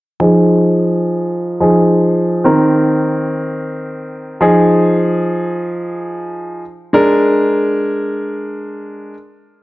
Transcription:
0.20 1.58 F3 medium
0.20 1.58 D#4 medium
0.20 1.58 G#4 medium
1.60 2.45 F3 medium
1.60 2.45 D#4 soft
1.60 2.45 G#4 medium
2.44 4.37 D#3 medium
2.44 4.37 C4 medium
2.44 4.37 A#4 medium
4.41 6.61 F3 medium
4.41 6.61 D#4 medium
4.41 6.62 G#4 medium
6.93 9.14 G#3 medium
6.93 9.14 D4 medium
6.93 9.14 A#4 medium

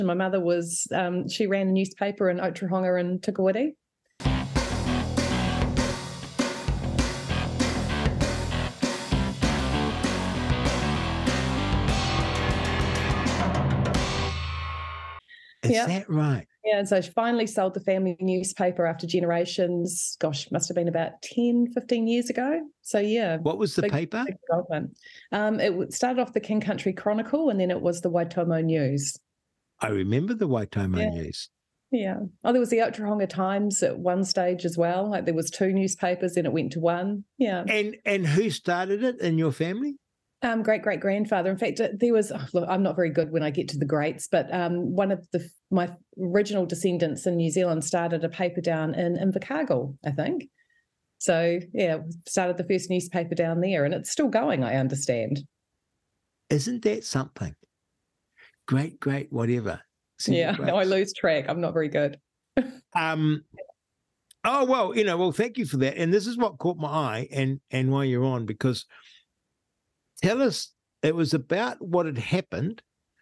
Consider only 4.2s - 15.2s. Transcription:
4.25 4.37 C2 medium
4.25 4.40 C3 medium
4.25 4.40 G3 loud
4.25 kick medium
4.38 muted picked electric bass stroke soft
4.38 muted overdriven electric guitar stroke medium
4.56 kick loud
4.56 snare loud
4.56 open hi-hat medium
4.70 4.83 E1 medium
4.70 4.85 E2 medium
4.70 4.87 B2 medium
4.84 4.99 E1 loud
4.84 5.01 E2 loud
4.84 5.01 B2 loud
5.00 5.29 E1 medium
5.00 5.26 E2 medium
5.00 5.26 B2 medium
5.17 snare loud
5.17 open hi-hat medium
5.31 5.45 B1 loud
5.31 5.46 B2 medium
5.31 5.47 F#3 medium
5.45 5.60 E1 loud
5.45 5.61 E2 medium
5.45 5.62 B2 medium
5.62 5.90 E1 medium
5.62 5.87 E2 medium
5.62 5.87 B2 medium
5.62 kick loud
5.77 kick loud
5.77 snare loud
5.77 open hi-hat medium
6.23 muted picked electric bass stroke soft
6.23 muted overdriven electric guitar stroke medium
6.38 snare loud
6.38 open hi-hat medium
6.68 kick medium
6.82 6.97 E1 medium
6.82 6.99 E2 medium
6.82 6.99 B2 medium
6.98 kick loud
6.98 snare loud
6.98 open hi-hat medium
7.29 7.43 E1 loud
7.29 7.44 E2 loud
7.29 7.43 B2 loud
7.44 7.59 E1 medium
7.44 7.59 E2 medium
7.44 7.59 B2 medium
7.59 7.74 E1 medium
7.59 7.74 E2 medium
7.59 7.74 B2 medium
7.59 snare loud
7.59 open hi-hat medium
7.75 7.89 E1 medium
7.75 7.91 E2 medium
7.75 7.89 B2 medium
7.89 8.05 D2 medium
7.89 8.04 D3 medium
7.89 8.05 A3 loud
8.05 8.20 E1 medium
8.05 8.20 E2 medium
8.05 8.20 B2 medium
8.05 kick loud
8.21 8.49 E1 medium
8.21 8.45 E2 medium
8.21 8.46 B2 medium
8.21 kick medium
8.21 snare loud
8.21 open hi-hat medium
8.51 8.66 E1 loud
8.51 8.66 E2 medium
8.51 8.66 B2 loud
8.67 muted overdriven electric guitar stroke medium
8.67 muted picked electric bass stroke soft
8.82 muted overdriven electric guitar stroke medium
8.82 muted picked electric bass stroke soft
8.82 snare loud
8.82 open hi-hat medium
9.12 9.27 C2 loud
9.12 9.26 C3 medium
9.12 9.27 G3 loud
9.12 kick medium
9.26 muted overdriven electric guitar stroke medium
9.26 muted picked electric bass stroke soft
9.42 9.57 D2 loud
9.42 9.57 D3 medium
9.42 9.58 A3 loud
9.42 kick loud
9.42 snare loud
9.42 open hi-hat medium
9.58 9.72 C2 loud
9.58 9.72 C3 medium
9.58 9.73 G3 loud
9.73 9.87 D2 loud
9.73 9.88 D3 loud
9.73 9.88 A3 loud
9.88 10.03 E1 loud
9.88 10.03 E2 medium
9.88 10.04 B2 loud
10.03 10.32 F#1 loud
10.03 10.33 F#2 loud
10.03 10.34 C#3 medium
10.03 10.34 F#3 medium
10.03 snare loud
10.03 open hi-hat medium
10.34 10.49 E1 medium
10.34 10.49 E2 medium
10.34 10.49 B2 medium
10.50 10.78 B1 loud
10.50 10.80 B2 medium
10.50 10.80 F#3 loud
10.50 10.80 B3 loud
10.50 kick medium
10.65 kick loud
10.65 snare loud
10.65 open hi-hat medium
10.81 10.95 D2 loud
10.81 10.95 D3 medium
10.81 10.96 A3 loud
10.94 11.24 E1 loud
10.94 11.25 E2 loud
10.94 11.25 B2 loud
10.94 11.26 E3 loud
11.26 11.56 C2 loud
11.26 11.56 C3 medium
11.26 11.56 G3 loud
11.26 11.56 C4 medium
11.26 snare loud
11.26 open hi-hat medium
11.56 11.85 G1 medium
11.56 11.86 G2 medium
11.56 11.87 D3 loud
11.56 11.87 G3 loud
11.73 kick medium
11.87 13.85 E1 loud
11.87 13.95 E2 medium
11.87 13.95 B2 medium
11.87 13.97 E3 loud
11.87 13.97 G3 loud
11.87 13.98 B3 medium
11.87 13.99 G4 loud
11.87 kick loud
11.87 crash medium
12.19 kick medium
12.19 crash soft
12.35 crash soft
12.49 kick medium
12.49 crash soft
12.65 crash soft
12.80 kick medium
12.80 crash soft
12.95 crash medium
13.10 kick medium
13.10 crash medium
13.26 snare loud
13.40 high tom loud
13.55 mid tom loud
13.70 mid tom medium
13.85 floor tom loud
13.94 14.21 E1 medium
13.94 14.24 E2 medium
13.94 14.24 B2 medium
13.94 14.24 E3 loud
13.94 14.25 G3 loud
13.94 kick loud
13.94 snare loud
13.94 crash loud
13.98 14.25 B3 loud
13.98 14.25 G4 loud

